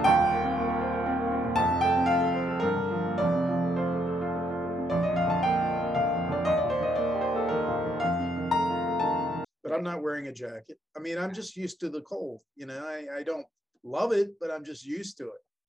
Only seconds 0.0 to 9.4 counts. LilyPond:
<<
  \new Staff \with { instrumentName = "Grand piano" } { \time 3/4 \key bes \major \tempo 4 = 116 g''2. | a''8 g''8 f''4 bes'4 | d''4 c''4 r4 | d''16 ees''16 f''16 a''16 g''4 f''8. d''16 |
ees''16 d''16 c''16 ees''16 d''8 c''16 a'16 bes'4 | f''4 bes''4 a''4 | }
  \new Staff \with { instrumentName = "Grand piano" } { \clef bass \time 3/4 \key bes \major <ees,, ees,>16 bes,16 bes16 c'16 bes16 bes'16 c''16 bes'16 c'16 bes16 c'16 bes,16 | <f,, f,>16 c16 a16 c'16 f'16 a'16 c''16 a'16 g,16 d16 f16 bes16 | <f,, f,>16 c16 f16 a16 f'16 a16 a'16 f'16 a16 f'16 a16 c16 | \tuplet 3/2 { bes,,8 f,8 d8 bes8 f'8 bes8 d8 f,8 d8 } |
\tuplet 3/2 { ees,8 bes,8 ees8 bes8 g'8 bes8 ees8 bes,8 ees8 } | \tuplet 3/2 { f,8 c8 ees8 a8 f'8 a8 ees8 c8 ees8 } | }
>>